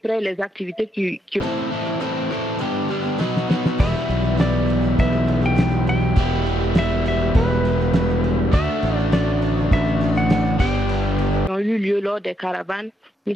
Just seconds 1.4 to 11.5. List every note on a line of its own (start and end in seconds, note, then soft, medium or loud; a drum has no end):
1.40 1.57 A2 medium
1.40 1.57 E3 loud
1.40 1.57 C4 loud
1.40 1.56 E4 loud
1.40 1.54 A4 loud
1.40 1.84 E5 loud
1.55 1.88 C4 soft
1.55 1.86 E4 medium
1.55 1.84 A4 medium
1.71 1.99 A2 medium
1.71 1.99 E3 medium
1.71 2.00 C4 medium
1.71 2.00 E4 medium
1.71 2.01 A4 medium
1.84 2.01 E4 medium
1.84 2.01 A4 medium
1.84 3.16 D5 loud
1.89 2.00 C4 soft
2.00 2.31 A2 medium
2.00 2.30 E3 medium
2.00 2.31 C4 medium
2.00 2.31 E4 medium
2.00 2.32 A4 loud
2.31 2.59 A2 medium
2.31 2.58 E3 medium
2.31 2.59 C4 medium
2.31 2.61 E4 medium
2.35 2.61 A4 medium
2.59 2.90 G2 medium
2.59 2.90 D3 medium
2.59 2.87 E3 medium
2.59 2.89 G3 medium
2.59 2.90 B3 medium
2.59 2.91 D4 medium
2.59 2.91 G4 medium
2.89 3.18 G2 medium
2.89 3.18 D3 medium
2.89 3.05 E3 medium
2.89 3.04 G3 medium
2.89 3.03 B3 medium
2.89 3.19 D4 medium
2.89 3.01 G4 medium
3.03 3.18 E3 soft
3.03 3.18 G3 soft
3.03 3.18 B3 medium
3.03 3.19 G4 medium
3.18 3.49 B2 medium
3.18 3.46 F#3 medium
3.18 3.48 B3 medium
3.18 3.49 D#4 medium
3.18 3.50 F#4 loud
3.18 snare medium
3.37 snare medium
3.48 3.77 B2 medium
3.48 3.64 F#3 medium
3.48 3.65 B3 medium
3.48 3.64 D#4 medium
3.48 3.62 F#4 medium
3.48 snare loud
3.63 3.80 B3 soft
3.63 3.80 D#4 medium
3.63 3.79 F#4 medium
3.63 snare medium
3.77 3.93 E1 loud
3.77 4.09 E2 medium
3.77 4.09 B2 medium
3.77 4.07 E3 medium
3.77 4.09 G3 medium
3.77 4.09 B3 medium
3.77 6.13 E4 medium
3.77 6.13 G4 medium
3.77 4.10 G4 medium
3.77 6.13 B4 medium
3.77 4.35 E5 loud
3.77 kick loud
3.77 crash loud
3.77 crash medium
3.82 6.16 E4 loud
4.08 4.94 B1 loud
4.08 4.24 E3 medium
4.08 4.24 G3 medium
4.08 4.22 B3 medium
4.08 4.21 G4 medium
4.08 crash medium
4.22 4.37 E3 soft
4.22 4.38 G3 soft
4.22 4.38 B3 soft
4.22 4.38 G4 medium
4.37 4.68 E2 medium
4.37 4.68 B2 medium
4.37 4.65 E3 medium
4.37 4.66 G3 medium
4.37 4.67 B3 medium
4.37 4.68 G4 medium
4.37 4.99 D5 loud
4.37 snare loud
4.37 crash medium
4.66 4.82 E3 medium
4.66 4.83 G3 medium
4.66 4.82 B3 medium
4.66 4.80 G4 medium
4.66 crash medium
4.82 5.14 E3 soft
4.82 5.13 G3 soft
4.82 5.12 B3 medium
4.82 5.11 G4 medium
4.99 6.13 B1 loud
4.99 5.45 E5 loud
4.99 kick loud
4.99 crash medium
5.12 5.25 E3 soft
5.12 5.26 G3 soft
5.12 5.27 B3 medium
5.12 5.28 G4 medium
5.26 5.42 E3 medium
5.26 5.43 G3 medium
5.26 5.42 B3 medium
5.26 5.40 G4 medium
5.26 crash medium
5.41 5.55 E3 soft
5.41 5.56 G3 medium
5.41 5.57 B3 medium
5.41 5.57 G4 medium
5.46 5.88 G5 loud
5.56 5.71 E2 medium
5.56 5.72 B2 medium
5.56 5.72 E3 medium
5.56 5.71 G3 medium
5.56 5.70 B3 medium
5.56 5.69 G4 medium
5.56 snare loud
5.56 crash medium
5.70 6.01 G3 soft
5.70 6.00 B3 soft
5.70 5.99 G4 medium
5.74 6.03 E3 soft
5.87 6.73 G5 loud
5.87 crash medium
6.00 6.17 G3 soft
6.00 6.17 B3 soft
6.00 6.16 G4 medium
6.04 6.16 E3 soft
6.14 7.31 E1 loud
6.14 6.46 E2 medium
6.14 6.47 B2 medium
6.14 6.45 E3 loud
6.14 6.46 G3 medium
6.14 8.50 E4 medium
6.14 8.50 G4 medium
6.14 8.50 B4 medium
6.14 kick loud
6.14 crash medium
6.18 6.47 B3 loud
6.18 8.53 E4 loud
6.18 6.48 G4 loud
6.46 6.61 E3 medium
6.46 6.62 G3 medium
6.46 6.61 B3 medium
6.46 6.59 G4 medium
6.46 crash medium
6.60 6.75 E3 soft
6.60 6.76 G3 medium
6.60 6.76 B3 medium
6.60 6.76 G4 medium
6.75 7.05 E2 medium
6.75 7.06 B2 medium
6.75 7.04 E3 medium
6.75 7.06 G3 loud
6.75 7.06 B3 medium
6.75 7.07 G4 medium
6.75 7.07 E5 loud
6.75 snare loud
6.75 crash medium
7.05 7.20 E3 medium
7.05 7.21 G3 medium
7.05 7.21 B3 medium
7.05 7.20 G4 medium
7.05 7.34 E5 medium
7.05 crash medium
7.21 7.52 E3 soft
7.21 7.51 G3 soft
7.21 7.51 B3 soft
7.21 7.50 G4 medium
7.35 8.49 E1 loud
7.35 8.21 B4 medium
7.35 kick loud
7.35 crash medium
7.51 7.64 E3 soft
7.51 7.66 G3 soft
7.51 7.66 B3 medium
7.51 7.65 G4 medium
7.65 7.80 E3 medium
7.65 7.81 G3 medium
7.65 7.80 B3 medium
7.65 7.79 G4 medium
7.65 crash medium
7.80 7.94 E3 soft
7.80 7.94 G3 medium
7.80 7.94 B3 medium
7.80 7.95 G4 medium
7.93 8.09 E2 medium
7.93 8.09 B2 medium
7.93 8.09 E3 medium
7.93 8.09 G3 medium
7.93 8.09 B3 medium
7.93 8.07 G4 medium
7.93 snare loud
7.93 crash medium
8.08 8.53 E3 medium
8.08 8.54 G3 medium
8.08 8.54 B3 medium
8.08 8.53 G4 medium
8.24 crash medium
8.51 8.67 D2 loud
8.51 8.83 D3 medium
8.51 8.83 A3 medium
8.51 10.58 D4 medium
8.51 8.84 D4 loud
8.51 10.57 F#4 medium
8.51 10.57 A4 medium
8.51 8.97 E5 loud
8.51 kick loud
8.51 crash medium
8.56 8.84 F#4 medium
8.83 9.68 A1 medium
8.83 8.98 D3 medium
8.83 8.99 A3 medium
8.83 8.99 D4 medium
8.83 crash medium
8.87 8.98 F#4 medium
8.97 9.12 D4 soft
8.97 9.13 F#4 medium
8.97 9.09 D5 loud
9.02 9.12 A3 soft
9.12 9.42 D3 medium
9.12 9.42 A3 medium
9.12 9.43 D4 loud
9.12 9.43 F#4 medium
9.12 9.73 D5 medium
9.12 snare loud
9.12 crash medium
9.42 9.57 D3 medium
9.42 9.58 A3 medium
9.42 9.58 D4 medium
9.42 crash medium
9.46 9.56 F#4 medium
9.57 9.87 D4 soft
9.57 9.85 F#4 soft
9.61 9.89 A3 soft
9.71 10.56 A1 loud
9.71 10.18 E5 loud
9.71 kick loud
9.71 crash medium
9.87 10.02 A3 soft
9.87 10.02 D4 soft
9.87 10.01 F#4 soft
10.01 10.16 D3 medium
10.01 10.17 A3 medium
10.01 10.15 D4 medium
10.01 10.14 F#4 medium
10.01 crash medium
10.15 10.29 A3 medium
10.15 10.29 D4 medium
10.15 10.30 F#4 medium
10.15 10.60 F#5 loud
10.30 10.45 D3 medium
10.30 10.45 A3 medium
10.30 10.45 D4 medium
10.30 10.43 F#4 medium
10.30 snare loud
10.30 crash medium
10.44 10.60 A3 soft
10.44 10.60 D4 medium
10.44 10.60 F#4 medium
10.59 11.47 G1 medium
10.59 11.19 G2 medium
10.59 11.20 D3 medium
10.59 11.18 G3 medium
10.59 11.19 B3 medium
10.59 11.20 D4 medium
10.59 10.80 D#4 medium
10.59 11.21 G4 medium
10.59 10.80 G#4 medium
10.59 10.81 C5 medium
10.59 11.47 G5 loud
10.59 kick loud
10.59 crash loud
10.80 11.47 D4 medium
10.80 11.47 G4 medium
10.80 11.47 B4 medium
10.89 crash medium
11.18 11.34 G3 medium
11.18 11.34 B3 medium
11.18 11.33 D4 medium
11.18 11.32 G4 medium
11.18 crash medium
11.33 11.47 G3 soft
11.33 11.47 B3 soft
11.33 11.47 D4 medium
11.33 11.47 G4 medium